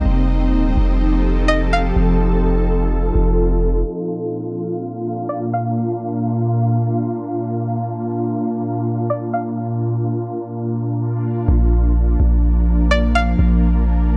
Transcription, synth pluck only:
1.48 1.71 D#5 medium
1.73 1.95 F5 medium
5.29 5.52 D5 medium
5.53 5.76 F5 medium
9.10 9.33 D5 medium
9.33 9.56 F5 medium
12.91 13.14 D5 medium
13.15 13.38 F5 medium

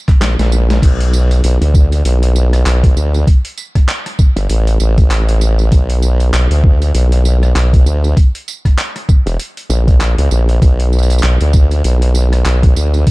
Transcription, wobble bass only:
0.21 0.36 A#1 loud
0.39 0.80 A#1 loud
0.82 1.42 B1 loud
1.44 1.59 B1 medium
1.61 2.03 D2 loud
2.05 2.64 B1 medium
2.66 2.94 B1 loud
2.96 3.25 D2 loud
4.36 4.47 G1 loud
4.49 4.78 A1 loud
4.80 5.70 A1 loud
5.72 6.31 B1 loud
6.33 6.48 B1 loud
6.51 6.92 D2 loud
6.94 7.54 B1 loud
7.55 7.84 B1 loud
7.86 8.15 D2 loud
9.26 9.37 E1 loud
9.70 10.15 A#1 loud
10.18 10.29 C#2 loud
10.31 10.60 A#1 loud
10.62 11.21 B1 loud
11.23 11.38 B1 loud
11.41 11.82 D2 loud
11.84 12.44 B1 loud
12.45 12.74 B1 loud
12.76 13.05 D2 loud

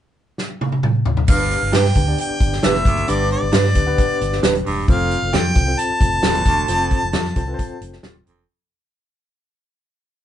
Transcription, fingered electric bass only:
1.28 1.54 G1 medium
1.62 1.71 G1 medium
1.74 1.91 G2 loud
1.96 2.13 D2 medium
2.30 muted fingered electric bass stroke soft
2.41 2.58 G1 medium
2.64 2.81 F1 medium
2.85 3.03 F#1 medium
3.09 3.34 G1 medium
3.42 3.51 G1 medium
3.53 3.76 G2 loud
3.76 3.93 D2 medium
4.10 muted fingered electric bass stroke soft
4.21 4.38 G1 medium
4.43 4.60 D#1 loud
4.66 4.83 E1 medium
4.88 5.14 F1 loud
5.22 5.35 F1 medium
5.34 5.51 F2 medium
5.56 5.73 C2 medium
5.90 muted fingered electric bass stroke soft
6.01 6.18 F1 medium
6.23 6.40 D#1 medium
6.46 6.63 E1 medium
6.68 6.94 F1 medium
7.03 7.15 F1 medium
7.13 7.31 F2 loud
7.36 7.53 C2 medium
7.69 muted fingered electric bass stroke soft
7.81 7.98 F1 medium
8.03 8.21 D#1 medium
8.27 8.44 E1 medium

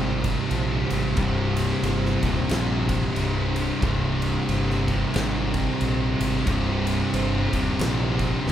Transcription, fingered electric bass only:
0.00 0.39 G#1 loud
0.51 0.83 A#1 loud
0.91 1.12 G#1 medium
1.17 1.71 C1 medium
1.83 2.15 G1 loud
2.23 2.45 D#1 medium
2.50 3.04 A#1 loud
3.16 3.70 C1 loud
3.82 4.36 C1 loud
4.48 5.02 G1 medium
5.15 5.69 G#1 loud
5.81 6.13 A#1 loud
6.20 6.42 G#1 loud
6.47 7.01 C1 medium
7.14 7.46 G1 loud
7.53 7.75 D#1 medium
7.79 8.33 A#1 loud
8.46 8.52 C1 loud

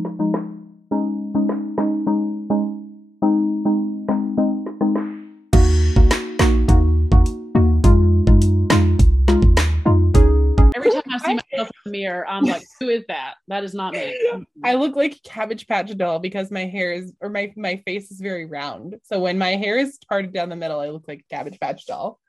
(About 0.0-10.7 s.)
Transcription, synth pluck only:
0.19 0.32 F3 medium
0.19 0.32 G#3 medium
0.19 0.32 D#4 medium
0.91 1.31 G#3 medium
0.91 1.31 C#4 medium
0.91 1.31 D#4 loud
1.34 1.74 G#3 medium
1.34 1.75 C#4 medium
1.34 1.75 D#4 medium
1.78 2.04 G#3 medium
1.78 2.05 C#4 medium
1.78 2.05 D#4 medium
2.07 2.47 G#3 medium
2.07 2.47 C#4 medium
2.07 2.47 D#4 loud
2.50 2.63 G#3 medium
2.50 2.63 C#4 medium
2.50 2.63 D#4 medium
3.22 3.62 G#3 medium
3.22 3.62 C4 medium
3.22 3.62 D#4 loud
3.65 4.05 G#3 medium
3.65 4.05 C4 medium
3.65 4.06 D#4 medium
4.09 4.35 G#3 medium
4.09 4.35 C4 medium
4.09 4.36 D#4 medium
4.37 4.50 G#3 medium
4.37 4.50 C4 medium
4.37 4.51 D#4 loud
4.81 4.94 G#3 medium
4.81 4.94 C4 medium
4.81 4.94 D#4 medium
5.53 5.93 A#3 loud
5.53 5.93 D#4 medium
5.53 5.93 F#4 loud
5.96 6.36 A#3 medium
5.96 6.36 D#4 medium
5.96 6.36 F#4 medium
6.39 6.66 A#3 medium
6.39 6.66 D#4 medium
6.39 6.66 F#4 medium
6.68 6.81 A#3 loud
6.68 6.81 D#4 medium
6.68 6.81 F#4 loud
7.12 7.24 A#3 medium
7.12 7.25 D#4 medium
7.12 7.25 F#4 medium
7.55 7.68 A#3 medium
7.55 7.68 D#4 medium
7.55 7.68 F#4 medium
7.84 8.24 G#3 loud
7.84 8.24 D#4 medium
7.84 8.24 F4 loud
8.27 8.67 G#3 medium
8.27 8.67 D#4 medium
8.27 8.67 F4 medium
8.70 8.97 G#3 medium
8.70 8.97 D#4 medium
8.70 8.97 F4 medium
9.28 9.41 G#3 medium
9.28 9.41 D#4 medium
9.28 9.41 F4 medium
9.85 9.98 G#3 medium
9.85 9.99 D#4 medium
9.85 9.99 F4 medium
10.14 10.54 C#4 loud
10.14 10.54 D#4 medium
10.14 10.55 G#4 loud
10.58 10.72 C#4 medium
10.58 10.72 D#4 medium
10.58 10.72 G#4 medium

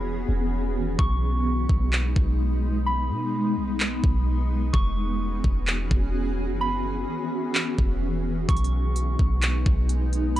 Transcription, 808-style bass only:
0.00 0.25 E1 loud
0.29 0.96 E1 loud
0.99 1.66 B1 loud
1.69 2.14 B1 medium
2.16 3.11 B1 loud
3.10 3.58 B2 loud
3.57 4.01 B1 medium
4.04 4.71 B1 loud
4.74 5.41 E1 loud
5.44 5.89 E1 loud
5.91 6.51 E1 loud
6.49 7.05 F#1 loud
7.78 8.46 E1 loud
8.49 9.16 B1 loud
9.19 9.64 B1 loud
9.66 10.40 B1 loud

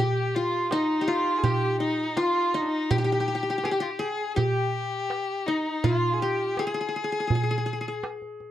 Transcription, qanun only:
0.00 1.01 G4 medium
0.36 1.07 F4 medium
0.72 1.80 D#4 medium
1.01 1.43 G4 medium
1.08 2.17 F4 medium
1.44 2.69 G4 medium
1.80 2.54 D#4 medium
2.17 3.51 F4 medium
2.54 3.98 D#4 medium
2.91 2.98 G4 medium
2.98 3.04 G4 medium
3.04 3.12 G4 medium
3.12 3.20 G4 medium
3.20 3.27 G4 medium
3.28 3.34 G4 soft
3.35 3.42 G4 medium
3.43 3.50 G4 soft
3.50 3.58 G4 medium
3.58 3.65 G4 soft
3.65 3.71 G4 medium
3.71 3.80 G4 medium
3.80 4.05 G4 medium
3.99 4.42 G#4 medium
4.36 5.62 G4 medium
5.48 6.92 D#4 medium
5.84 7.18 F4 medium
6.22 6.65 G4 medium
6.59 6.66 G#4 medium
6.67 6.74 G#4 medium
6.74 6.80 G#4 medium
6.81 6.88 G#4 soft
6.89 6.96 G#4 soft
6.96 7.04 G#4 soft
7.04 7.12 G#4 soft
7.12 7.20 G#4 soft
7.20 7.27 G#4 soft
7.27 7.35 G#4 soft
7.35 7.43 G#4 medium
7.43 7.50 G#4 soft
7.51 7.57 G#4 medium
7.58 7.65 G#4 soft
7.66 7.72 G#4 soft
7.73 7.80 G#4 soft
7.81 7.88 G#4 soft
7.88 8.51 G#4 soft

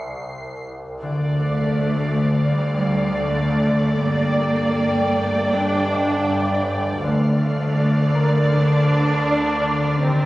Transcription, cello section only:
1.40 2.49 A3 soft
2.53 3.28 G3 soft
3.28 4.03 A3 soft
4.03 5.50 A#3 soft
5.53 6.66 D4 soft
7.03 8.49 A3 medium
8.54 10.03 D4 medium
10.03 10.25 C4 medium

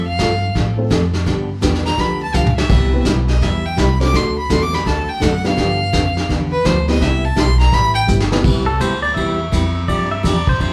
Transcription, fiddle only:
0.07 0.52 F5 medium
1.86 2.02 A#5 loud
2.00 2.22 B5 loud
2.23 2.37 A5 loud
2.36 2.56 F5 medium
2.57 3.02 E5 medium
3.29 3.45 D#5 medium
3.44 3.68 E5 medium
3.66 3.81 G5 loud
3.80 4.01 B5 medium
4.02 4.18 D6 loud
4.16 4.38 C6 medium
4.39 4.54 B5 loud
4.53 4.64 C6 loud
4.63 4.76 D6 loud
4.74 4.88 B5 loud
4.87 5.11 A5 medium
5.09 5.24 G5 loud
5.23 5.47 F#5 medium
5.46 6.30 F5 loud
6.52 6.68 B4 loud
6.66 6.89 C5 medium
6.90 7.04 D#5 loud
7.03 7.27 E5 medium
7.25 7.41 A5 loud
7.40 7.59 C6 loud
7.60 7.75 A#5 loud
7.74 7.94 B5 loud
7.95 8.03 G5 loud

